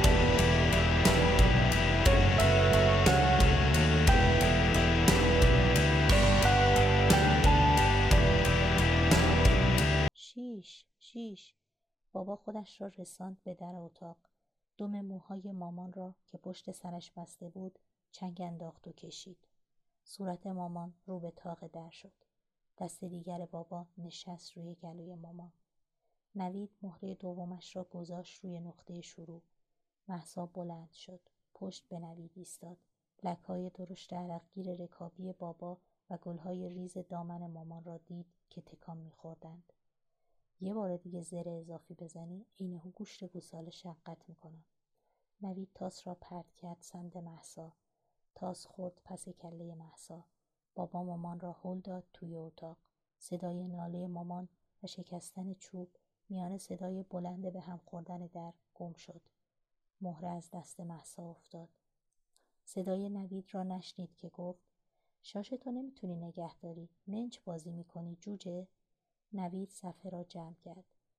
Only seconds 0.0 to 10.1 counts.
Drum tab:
CC |------|------|------|x-----|
RD |xxxxxx|xxxxxx|xxxxxx|-xxxxx|
SD |---o--|---o--|---o--|---o--|
BD |o---o-|o---o-|o---o-|o---o-|

CC |------|
RD |xxxxxx|
SD |---o--|
BD |o---o-|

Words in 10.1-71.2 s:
شیش شیش. بابا خودش را رساند به در اتاق. دم موهای مامان را که پشت سرش بسته بود چنگ انداخت و کشید. صورت مامان رو به تاق در شد. دست دیگر بابا نشست روی گلوی مامان. نوید مهره دومش را گذاشت روی نقطه شروع. محسا بلند شد. پشت به نوید ایستاد. لکهای درشت عرقگیر رکابی بابا و گلهای ریز دامن مامان را دید که تکان میخوردند. یه بار دیگه زر اضافی بزنی عین گوشت گوساله شقت می‌کنم. نوید تاس را پرت کرد سمت محسا تاس خورد پس کله محسا بابا مامان را هل داد توی اتاق. صدای ناله مامان و شکستن چوب میان صدای بلند به هم خوردن در گم شد. مهره از دست محسا افتاد. صدای نوید را نشنید که گفت شاش تو نمی‌تونی نگه داری. منچ بازی می‌کنی جوجه؟ نوید صفحه را جمع کرد.